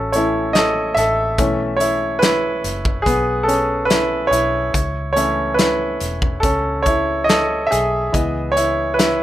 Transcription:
Already playing: A1 E3 A3 C#4 F#4 A4 D#5 E5
0.12 E3 A3 C#4 E4 C#5, closed hi-hat
0.53 A4 D#5, snare, closed hi-hat
0.95 A1 A4 E5, closed hi-hat
1.38 B1 E3 A3 C#4, kick, closed hi-hat
1.77 E4 C#5, closed hi-hat
2.19 B4, snare, closed hi-hat
2.23 E4
2.64 F#1, closed hi-hat
2.85 kick
3.02 B3 G#4
3.06 B1, kick, closed hi-hat
3.43 A4
3.48 C#4, closed hi-hat
3.85 B4
3.90 E4, snare, closed hi-hat
4.27 C#5
4.31 B1 E4, closed hi-hat
4.74 C#2, kick, closed hi-hat
5.13 E3 A3 C#4 C#5, closed hi-hat
5.17 E4
5.54 B4
5.59 E4, snare, closed hi-hat
6.00 E1, closed hi-hat
6.22 kick
6.40 C#2 A4, kick, closed hi-hat
6.44 C#4
6.83 C#5, kick, closed hi-hat
6.87 E4
7.24 D#5
7.29 A4, snare, closed hi-hat
7.67 E5
7.71 B1 G#4, closed hi-hat
8.12 C#2 E3 B3 D#5, kick, closed hi-hat
8.52 C#5
8.57 E4, closed hi-hat
8.94 B4
8.99 E4, snare, closed hi-hat

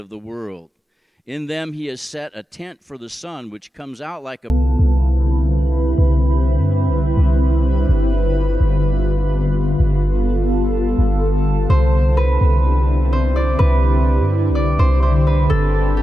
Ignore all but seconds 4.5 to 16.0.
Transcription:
Already playing: C2 D3 G3 C4 E4 B4
4.79 C2
5.98 C2
6.58 G2
6.87 C2
7.17 C2
7.89 G1 B3 F4
8.60 G1
9.79 G1 A4
10.98 G1
11.69 C2 D3 C4 D4 E4 G4 C5
12.17 B4
12.41 C2
13.13 C5
13.36 D5
13.59 C2 B4
14.19 G2
14.49 C2
14.55 D5
14.79 C2 C5
15.03 C5
15.27 B4
15.50 G1 A4
15.97 G4

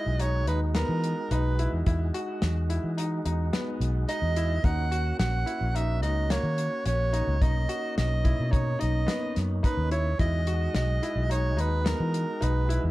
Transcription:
Already playing: G#3 D#4 E4 F#4 D#5
0.06 B1
0.19 D#4 C#5, closed hi-hat
0.47 D#2 D#4 B4, closed hi-hat
0.75 B3 A#4, snare, closed hi-hat
0.89 E3
1.04 closed hi-hat
1.31 B1 D#4 B4, closed hi-hat
1.59 E4, closed hi-hat
1.73 E2
1.86 E2 E4, kick, closed hi-hat
2.14 F#4, closed hi-hat
2.42 E2, snare, closed hi-hat
2.70 E4, closed hi-hat
2.84 E3
2.97 D#4, closed hi-hat
3.25 E2 D#4, closed hi-hat
3.53 B3, snare, closed hi-hat
3.80 B1, closed hi-hat
4.09 D#4 D#5, closed hi-hat
4.22 E2
4.36 E4, closed hi-hat
4.62 D#2 A#3 C#4 D#4 F#4 F#5, kick, closed hi-hat
4.92 F#4, closed hi-hat
5.19 A#1 F#5, snare, closed hi-hat
5.46 E4, closed hi-hat
5.61 A#1
5.75 D#4 E5, closed hi-hat
6.02 C#2 D#4 D#5, closed hi-hat
6.30 A#3 C#5, snare, closed hi-hat
6.43 D#3
6.58 closed hi-hat
6.86 A#1 C#4 C#5, closed hi-hat
7.13 D#4, closed hi-hat
7.27 C#2
7.40 B1 A#3 C#4 D#4 D#5, kick, closed hi-hat
7.69 F#4, closed hi-hat
7.98 B1 D#5, snare, closed hi-hat
8.24 E4, kick, closed hi-hat
8.40 B2
8.51 D#4 C#5, kick, closed hi-hat
8.79 B1 D#4 D#5, closed hi-hat
9.07 B3, snare, closed hi-hat
9.36 F#2, snare, closed hi-hat
9.63 D#4 B4, kick, closed hi-hat
9.77 D#2
9.91 E4 C#5, closed hi-hat
10.18 E2 G#3 D#4 E4 F#4 D#5, kick, closed hi-hat
10.47 F#4, closed hi-hat
10.75 B1 D#5, snare, closed hi-hat
11.03 E4, closed hi-hat
11.16 B1
11.30 D#4 C#5, closed hi-hat
11.57 D#2 D#4 B4, closed hi-hat
11.85 B3 A#4, snare, closed hi-hat
12.00 E3
12.14 closed hi-hat
12.41 B1 D#4 B4, closed hi-hat
12.69 E4, closed hi-hat
12.84 E2

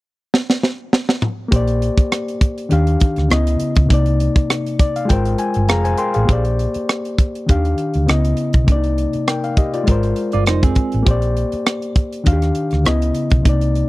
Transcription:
0.34 snare
0.50 snare
0.63 snare
0.93 snare
1.09 snare
1.22 mid tom
1.48 A#3 G4, kick, closed hi-hat
1.53 A#1 C5 D5
1.67 closed hi-hat
1.82 closed hi-hat
1.98 muted fingered electric bass stroke, kick, closed hi-hat
2.12 cross-stick, closed hi-hat
2.28 closed hi-hat
2.41 kick, closed hi-hat
2.58 closed hi-hat
2.69 D#2 D#3 D4 G4 F5, closed hi-hat
2.87 closed hi-hat
3.00 kick, closed hi-hat
3.16 D2, cross-stick, closed hi-hat
3.28 C#2 C#3 B3 E4 D#5, cross-stick, closed hi-hat
3.47 closed hi-hat
3.60 muted fingered electric bass stroke, closed hi-hat
3.75 C#2, kick, closed hi-hat
3.86 C3 A#3
3.90 C2 D#4 D5, kick, closed hi-hat
4.06 closed hi-hat
4.20 closed hi-hat
4.36 muted fingered electric bass stroke, kick, closed hi-hat
4.50 cross-stick, closed hi-hat
4.67 closed hi-hat
4.79 D5, kick, closed hi-hat
4.96 F5, closed hi-hat
5.05 G#3 F4 G5
5.09 G#1 A#4 C5, kick, closed hi-hat
5.25 closed hi-hat
5.38 G#5, closed hi-hat
5.54 G1, closed hi-hat
5.69 F1 G#4 F5 A#5, cross-stick, closed hi-hat
5.84 C5 G#5, closed hi-hat
5.98 A#4 G5 C6, closed hi-hat
6.14 A1 G#4 F5, closed hi-hat
6.25 A#3 G4, kick, closed hi-hat
6.29 A#1 C5 D5
6.45 closed hi-hat
6.59 closed hi-hat
6.74 muted fingered electric bass stroke, closed hi-hat
6.89 cross-stick, closed hi-hat
7.05 closed hi-hat
7.18 kick, closed hi-hat
7.35 closed hi-hat
7.46 D#2 D#3 D4 G4, kick, closed hi-hat
7.51 F5
7.65 closed hi-hat
7.78 closed hi-hat
7.94 D2, closed hi-hat
8.06 C#2 C#3 B3 E4 D#5, cross-stick, closed hi-hat
8.25 closed hi-hat
8.37 closed hi-hat
8.53 B1, kick, closed hi-hat
8.64 C2 C3 A#3, kick, closed hi-hat
8.69 D4 D5
8.76 D#4
8.84 closed hi-hat
8.98 closed hi-hat
9.13 muted fingered electric bass stroke, closed hi-hat
9.28 A#4 G5, cross-stick, closed hi-hat
9.44 F5, closed hi-hat
9.57 G4 D#5, kick, closed hi-hat
9.74 F4 D5, closed hi-hat
9.84 G#3 F4, kick, closed hi-hat
9.88 G#1 A#4 C5
10.03 closed hi-hat
10.16 closed hi-hat
10.32 G1 F4 D5, closed hi-hat
10.46 F1 D#4 C5, cross-stick, closed hi-hat
10.63 C4 G#4, kick, closed hi-hat
10.75 kick, closed hi-hat
10.92 A1, closed hi-hat
11.03 A#3 G4, kick, closed hi-hat
11.07 A#1 C5 D5
11.22 closed hi-hat
11.37 closed hi-hat
11.52 muted fingered electric bass stroke, closed hi-hat
11.66 cross-stick, closed hi-hat
11.82 closed hi-hat
11.96 kick, closed hi-hat
12.13 closed hi-hat
12.24 D#2 D#3 D4 F#4 F5, kick, closed hi-hat
12.33 G4
12.42 cross-stick, closed hi-hat
12.55 closed hi-hat
12.71 D2, cross-stick, closed hi-hat
12.84 C#2 C#3 B3 E4 D#5, cross-stick, closed hi-hat
13.02 closed hi-hat
13.14 closed hi-hat
13.30 B1, kick, closed hi-hat
13.42 C2 C3 A#3, kick, closed hi-hat
13.47 D#4 D5
13.61 closed hi-hat
13.75 closed hi-hat

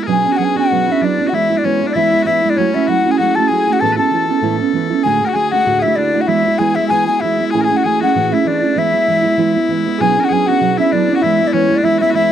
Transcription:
0.03 G#4 A#4
0.07 B2 F#3 B3 C#4 D4 G#4
0.12 G#5
0.24 B3 C#4 D4
0.32 F#4
0.37 F#3 B3 C#4 G#4 F#5
0.41 D4 G#5
0.55 B3 C#4 D4 F#4 F#5
0.71 B2 F#3 B3 C#4 D4
0.86 C#4 D4 E4
0.91 B3 E5
1.01 F#3 B3 C#4 D4 D5
1.17 B3 C#4 D4
1.26 F#4 F#5
1.32 E3 G#3 B3 E4 E5
1.50 G#3 B3 E4
1.57 D4 D5
1.63 E3 G#3 B3 C#4 E4 C#5
1.81 G#3 B3 E4
1.87 D4 D5
1.93 E3 G#3 B3 E4 E5
2.12 G#3 B3 E4
2.23 E3 G#3 E4 F#4 E5
2.27 B3 E4
2.43 G#3 B3 E4
2.50 D4 D5
2.56 F#3 A3 C#4 F#4 C#5
2.73 A3 C#4 E4 F#4 E5
2.87 F#3 A3 C#4 F#4 F#5
3.05 A3 C#4 F#4
3.11 G#4 G#5
3.18 F#3 A3 C#4 F#4 F#5
3.35 C#4 F#4 A4 A5
3.39 A3
3.48 F#3 A3 G#4 G#5
3.52 C#4 F#4
3.67 A3 C#4 F#4
3.72 F#4 F#5
3.80 A2 E3 B3 C#4 E4 A4 A5
3.92 B4
3.96 B3 C#4 E4 A4 A5
4.11 E3 B3 C#4 E4
4.28 B3 C#4 E4
4.41 A2 E3 B3 C#4 E4 A4
4.59 B3 C#4 E4
4.73 E3 B3 C#4 E4
4.90 B3 C#4 E4
5.03 D2 A2 D3 A3 D4 F#4 G#4 G#5
5.20 D3 A3 D4 F#4
5.25 F#4 A#4 F#5
5.29 F#4
5.34 D3 A3 D4 F#4 G#4 G#5
5.51 A3 D4 F#4 F#5
5.55 D3
5.66 D2 A2 D3 A3 D4 F#4
5.79 E4 F#4 G#4 E5
5.84 D3 A3 D4 E4
5.96 D3 A3 D4 F#4 D5
6.14 D3 A3 D4 F#4
6.20 F#4 F#5
6.27 E3 G#3 B3 E4 E5
6.45 G#3 B3 E4
6.58 E3 G#3 B3 E4 G#4 G#5
6.75 B3 E4 E5
6.79 G#3
6.88 E3 G#3 G#4 G#5
6.92 B3 E4
7.06 G#3 B3 E4 G#4 G#5
7.19 E3 E4 E5
7.23 G#3 B3 E4
7.40 G#3 B3
7.51 A2 E3 A3 C#4 G#4 G#5
7.55 E4 G#5
7.61 G#4 A#4 G#5
7.67 C#4 E4 G#4
7.72 A3
7.77 F#4 F#5
7.84 E3 A3 C#4 E4 G#4 G#5
8.00 A3 C#4 E4 F#4 F#5
8.15 A2 E3 A3 C#4 E4
8.31 A3 C#4 E4 E5
8.43 E3 A3 C#4 D4 E4
8.47 D4 E4 D5
8.62 A3 C#4 D4 E4
8.76 E3 G#3 B3 E4 E5
8.93 G#3 B3 E4
9.08 E3 G#3 B3 E4
9.23 G#3 B3 E4
9.37 E3 G#3 B3 E4
9.54 G#3 B3 E4
9.69 E3 G#3 B3 E4
9.86 G#3 B3 E4
9.98 B2 F#3 B3 C#4 G#4 G#5
10.02 D4
10.17 C#4 D4 A#4
10.24 F#4 F#5
10.29 F#3 B3 C#4 D4 G#4 G#5
10.47 B3 C#4 D4 F#4 F#5
10.60 B2 F#3 B3 C#4 D4 F#4
10.77 B3 C#4 D4 E4 E5
10.91 F#3 B3 C#4 D4 D5
11.00 D4
11.08 B3 C#4 D4
11.16 F#4 F#5
11.21 E3 G#3 B3 E4 E5
11.26 E4
11.39 G#3 B3 E4
11.46 D4 D5
11.53 E3 G#3 B3 C#4 E4 C#5
11.69 G#3 B3 E4
11.76 D4 D5
11.83 E3 G#3 B3 E4 E5
11.99 B3 E4 F#4 E5
12.03 G#3
12.11 E3 E4 F#4 E5
12.15 G#3 B3 E4

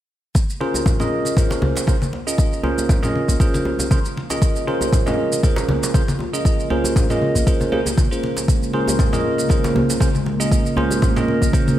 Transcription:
0.35 C#3 G#3 A#3 F4, kick, muted conga, shaker
0.50 shaker
0.61 C#4 F4 G#4 A#4 C5, muted conga
0.74 djembe tone, shaker
0.86 kick, low conga, shaker
1.00 C#4 F4 G#4 A#4 D#5, muted conga, low conga, shaker
1.25 muted conga, shaker
1.37 C#4 F4 G#4 A#4 C5, kick, low conga, shaker
1.50 muted conga, djembe slap, shaker
1.62 high conga, djembe tone, djembe bass
1.76 muted conga, djembe slap, shaker
1.87 C#4 F4 G#4 A#4 C5, kick, high conga, shaker
2.02 high conga, shaker
2.13 muted conga, djembe tone
2.27 C#4 F4 G#4 A#4 D#5, shaker
2.38 kick, muted conga, shaker
2.53 shaker
2.63 C#4 F4 G#4 A#4 C5, muted conga, djembe bass
2.78 djembe tone, shaker
2.89 kick, low conga, shaker
3.03 C#4 F4 G#4 A#4 D#5, muted conga, low conga, shaker
3.15 high conga
3.28 kick, muted conga, djembe bass, shaker
3.40 C#4 F4 G#4 A#4 C5, kick, shaker
3.54 muted conga, high conga, shaker
3.65 djembe tone
3.79 muted conga, djembe tone, shaker
3.91 C#4 F4 G#4 A#4 C5, kick, high conga, shaker
4.05 shaker
4.17 muted conga
4.30 C#4 F4 G#4 A#4 D#5, djembe slap, shaker
4.42 kick, muted conga, shaker
4.56 shaker
4.67 C#4 F4 G#4 A#4 C5, muted conga
4.81 djembe tone, shaker
4.93 kick, low conga, shaker
5.06 C#4 F4 G#4 A#4 D#5, muted conga, low conga, shaker
5.33 muted conga, shaker
5.43 C#4 F4 G#4 A#4 C5, kick, low conga, shaker
5.56 djembe slap, muted conga, shaker
5.69 djembe tone, high conga, djembe bass
5.83 muted conga, djembe slap, shaker
5.94 C#4 F4 G#4 A#4 C5, kick, high conga, shaker
6.08 high conga, shaker
6.19 muted conga, djembe tone
6.33 C#4 F4 G#4 A#4 D#5, shaker
6.45 kick, muted conga, shaker
6.60 shaker
6.70 C#4 F4 G#4 A#4 C5, muted conga, djembe bass
6.84 djembe tone, shaker
6.96 kick, low conga, shaker
7.10 C#4 F4 G#4 A#4 D#5, muted conga, low conga, shaker
7.22 high conga
7.35 kick, muted conga, high conga, djembe bass, shaker
7.47 C#4 F4 G#4 A#4 C5, kick, djembe tone, shaker
7.61 muted conga, high conga, shaker
7.72 C#4 F4 G#4 A#4 C5, djembe tone
7.86 muted conga, djembe tone, shaker
7.98 kick, high conga, shaker
8.11 C#4 F4 G#4 A#4 C5, shaker
8.23 muted conga
8.37 djembe slap, shaker
8.48 A#4, kick, muted conga, shaker
8.63 shaker
8.73 C#4 F4 G#4 A#4 C5, muted conga
8.88 djembe tone, shaker
8.99 kick, low conga, shaker
9.13 C#4 F4 G#4 A#4 D#5, muted conga, low conga, shaker
9.38 muted conga, shaker
9.49 C#4 F4 G#4 A#4 C5, kick, low conga, shaker
9.64 muted conga, djembe slap, shaker
9.76 djembe tone, high conga, djembe bass
9.90 djembe slap, muted conga, shaker
10.00 C#4 F4 G#4 A#4 C5, kick, high conga, shaker
10.15 high conga, shaker
10.26 muted conga, djembe tone
10.40 C#4 F4 G#4 A#4 D#5, shaker
10.51 kick, muted conga, shaker
10.66 shaker
10.77 C#4 F4 G#4 A#4 C5, muted conga, djembe bass
10.91 djembe tone, shaker
11.02 kick, low conga, shaker
11.16 C#4 F4 G#4 A#4 D#5, muted conga, low conga, shaker
11.28 high conga
11.42 kick, muted conga, djembe bass, shaker
11.53 C#4 F4 G#4 A#4 C5, kick, shaker
11.68 muted conga, high conga, shaker

